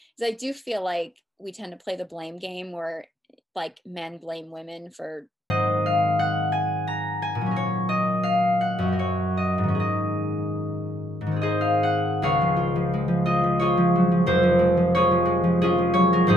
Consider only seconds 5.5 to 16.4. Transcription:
Already playing: G#2 D#3 C4 C5
5.50 D#5
5.86 F5
6.19 F#5
6.52 G#5
6.87 A#5
7.22 G#5
7.35 A#2
7.41 F#3
7.46 C#4
7.51 A#4
7.56 C#5
7.89 D#5
8.23 F5
8.61 F#5
8.78 F#2 F#3
8.88 C#4
8.92 A#4
8.99 C#5
9.37 D#5
9.58 G#2
9.63 D#3
9.68 C#4
9.75 G#4
9.80 D#5
11.21 G#2
11.27 D#3
11.32 C4
11.36 G#4
11.41 G#4 C5 D#5
11.61 F5
11.83 F#5
12.22 C#2 G#4 C#5 F5
12.41 F3
12.57 F4
12.76 F3
12.94 G#3
13.08 F3
13.26 F4 D#5
13.44 F3
13.60 F4 G#4 C#5
13.77 F3
13.96 F#3
14.11 F3
14.26 F1 F2 C5
14.43 F3
14.59 G#3
14.77 F3
14.95 G#3 F4 G#4 C#5
15.11 F3
15.25 G#3
15.44 F3
15.62 G#3 C#4 F4 G#4
15.78 F3
15.94 F#3 C#5
16.13 F3 A#4
16.27 G#1 G#2 D#4 G#4 C5

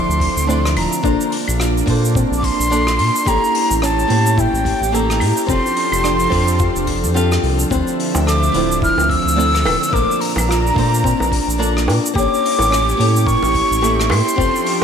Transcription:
Already playing: D3 F3 A3 C4 D4 E4 F4 C5 E5 C6
0.09 D2, shaker
0.20 kick, open hi-hat
0.37 D2, shaker
0.47 A3 C4 D4 E4 F4 D5, shaker
0.65 cross-stick, shaker
0.76 D1 A#5, open hi-hat, claves
0.93 shaker
1.03 A#1 A#3 D4 F4 A4 C5, kick, shaker
1.21 shaker
1.32 open hi-hat
1.48 A#1, claves, shaker
1.60 F4, cross-stick, shaker
1.78 shaker
1.86 A#2 A#3 D4 F4 A4, kick, open hi-hat
1.90 C5
2.05 shaker
2.15 C4, kick, shaker
2.31 A#1, shaker
2.38 D6
2.43 C6, kick, open hi-hat
2.59 A#1, shaker
2.70 A#3 D4 F4 A4 D5, shaker
2.87 cross-stick, shaker
2.99 A#2, open hi-hat
3.16 shaker
3.25 A1 A#3 C#4 E4 G4 A4 C#5 A#5, kick, shaker
3.44 shaker
3.55 open hi-hat
3.71 A1, shaker
3.82 C#4 A5, cross-stick, shaker
3.99 shaker
4.08 A2 A#3 E4 G4 A4 C#5, open hi-hat
4.26 shaker
4.38 E4 G5, kick, shaker
4.53 A1, shaker
4.65 kick, open hi-hat
4.81 A1, shaker
4.92 A#3 E4 G4 A4 E5 A#5, shaker
5.10 cross-stick, shaker
5.20 A2, open hi-hat, claves
5.37 shaker
5.46 F1 F3 C4 D4 F4 G4 A4, kick, shaker
5.50 D5 C6
5.66 shaker
5.76 open hi-hat
5.92 F1, claves, shaker
6.04 D4, cross-stick, shaker
6.19 shaker
6.30 F2 C4 F4 G4 A4, kick, open hi-hat
6.34 D5
6.48 shaker
6.59 F4, kick, shaker
6.76 F1, shaker
6.87 kick, open hi-hat
7.03 F2, shaker
7.14 C4 F4 G4 A4 F5, shaker
7.32 cross-stick, shaker
7.43 C2, open hi-hat
7.59 shaker
7.70 D2 D3 F3 A3 C4 D4 E4 F4 C5 E5, kick, shaker
7.87 shaker
7.99 open hi-hat
8.15 D2, high bongo, shaker
8.27 A4 D6, cross-stick, shaker
8.43 shaker
8.52 D1 A3 D4 E4 F4, open hi-hat
8.56 C5
8.72 shaker
8.82 E4 F6, kick, shaker
8.97 D2, high bongo, shaker
9.09 E6, kick, open hi-hat
9.25 D2, shaker
9.36 A3 C4 D4 E4 F4 D5
9.40 shaker
9.55 cross-stick, shaker
9.65 D1, open hi-hat, high bongo, claves
9.83 shaker
9.89 A#3 D4 E6
9.93 A#1 A#2 A3 D4 F4 A#4 C5 D6, kick, shaker
10.11 shaker
10.21 A#5, open hi-hat
10.36 A#1, high bongo, claves, shaker
10.49 F4, cross-stick, shaker
10.67 shaker
10.74 A#2 A3 A#3 D4 F4, kick, open hi-hat
10.79 C5
10.94 shaker
11.04 C4, kick, shaker
11.20 A#1, high bongo, shaker
11.32 kick, open hi-hat
11.48 A#1, shaker
11.58 A#3 D4 F4 A4 A#4 D5
11.62 shaker
11.77 cross-stick, shaker
11.88 A#2, open hi-hat, high bongo
12.06 shaker
12.14 A1 A#3 C#4 E4 G4 A4 D6, kick
12.18 C#4, shaker
12.34 shaker
12.45 open hi-hat
12.59 A1, high bongo, shaker
12.71 C#4, cross-stick, shaker
12.89 shaker
12.97 A2 A#3 E4 G4 A4 C#5, open hi-hat
13.16 shaker
13.26 A#4 C#6, kick, shaker
13.43 A1, high bongo, shaker
13.54 kick, open hi-hat
13.71 A1, shaker
13.81 A#3 E4 G4 A4 E5, shaker
14.00 cross-stick, shaker
14.09 A2 C6, open hi-hat, high bongo, claves
14.28 shaker
14.36 F1 F3 C4 D4 F4 G4 A4 D5, kick
14.41 shaker
14.56 shaker
14.66 open hi-hat

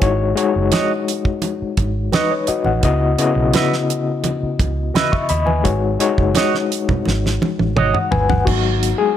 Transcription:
Already playing: E4
0.01 G#1 G#3 D#4 F#4 C#5, kick, closed hi-hat
0.36 G#3 D#4 F#4 C#5, closed hi-hat
0.56 F#1
0.71 F#4 C#5 D#5, snare, closed hi-hat, high conga
1.08 closed hi-hat
1.25 kick
1.42 closed hi-hat, muted conga
1.62 muted fingered electric bass stroke
1.77 G#1, kick, closed hi-hat, muted conga
2.12 D#4 F#4 B4 C#5 D#5, snare, closed hi-hat, high conga
2.31 C#5
2.47 F#4 D#5, muted fingered electric bass stroke, closed hi-hat
2.65 A1 F#5, high conga
2.83 C#2 C#3 B3 E4 F#4 D#5, kick, closed hi-hat, muted conga
3.18 C#3 B3 E4 F#4 D#5, closed hi-hat
3.36 B1
3.53 F#4 B4 E5, snare, closed hi-hat, high conga
3.73 snare
3.90 closed hi-hat
4.24 closed hi-hat, muted conga
4.43 muted fingered electric bass stroke
4.59 C#2, kick, closed hi-hat, muted conga
4.94 F#4 B4 D#5 E5 B5, snare, closed hi-hat, high conga
5.12 E5 C#6, kick
5.29 D#2 D#5 B5, closed hi-hat
5.46 B4 G#5, high conga
5.63 G#1 G#3 D#4 F#4 C#5, kick, closed hi-hat, muted conga
5.99 G#3 D#4 F#4 C#5, closed hi-hat
6.18 F#1, kick
6.35 F#4 C#5 D#5, snare, closed hi-hat, high conga
6.54 snare
6.72 closed hi-hat
6.89 kick, low conga
7.05 G#1, snare, muted conga
7.26 snare
7.42 high tom, muted conga
7.59 A1, high tom
7.76 G#1 F#4 C#5 D#5, mid tom, high conga
7.94 F#5, mid tom
8.11 G1 B4 G#5, floor tom
8.29 F#5, floor tom, high conga
8.45 G#1 F#3 B3 D#4 F#4, kick, crash, muted conga
8.83 closed hi-hat
8.98 G#3 G#4

